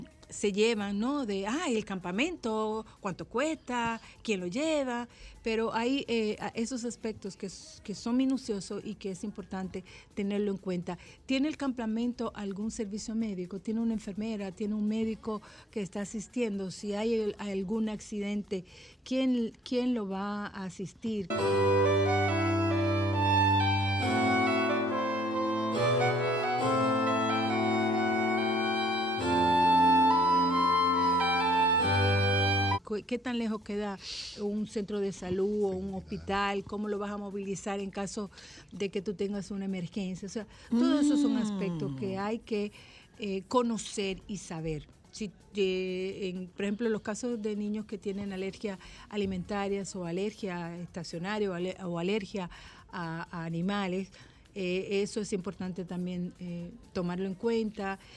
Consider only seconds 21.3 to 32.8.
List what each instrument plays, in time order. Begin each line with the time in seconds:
Already playing: violin E5
21.36 harpsichord D4 G4 B4, flute G4
21.41 cello G2, harpsichord G2, violin B4
21.85 violin D5
22.08 violin F#5
22.28 flute E4, violin E5
22.71 violin D5
23.15 flute D4, violin A5
23.60 violin G5
24.00 harpsichord C4 E4 A4, flute F#4, violin F#5
24.04 harpsichord A2, cello A2
24.47 violin E5
24.69 violin D5
24.90 flute E4, violin C5
25.33 violin C5
25.72 harpsichord B3 E4 G#4
25.76 harpsichord B2, cello B2, flute G#4, violin D5
26.00 violin F#5
26.20 violin E5
26.43 violin F#5
26.59 harpsichord C4 E4 A4
26.63 harpsichord A2, cello A2, flute A4, violin C5
27.06 violin E5
27.29 violin G5
27.50 flute F#4, violin F#5
27.94 violin F#5
28.37 violin G5
29.18 harpsichord C4 D4 A4, flute F4, violin A5
29.23 harpsichord F2, cello F2
29.65 flute A4
30.10 violin B5
30.53 violin C6
30.96 violin B5
31.20 violin G5
31.40 violin A5
31.79 harpsichord B3 D4 D5
31.83 harpsichord G2, cello G2, flute B4, violin G5
32.71 flute G4, violin B5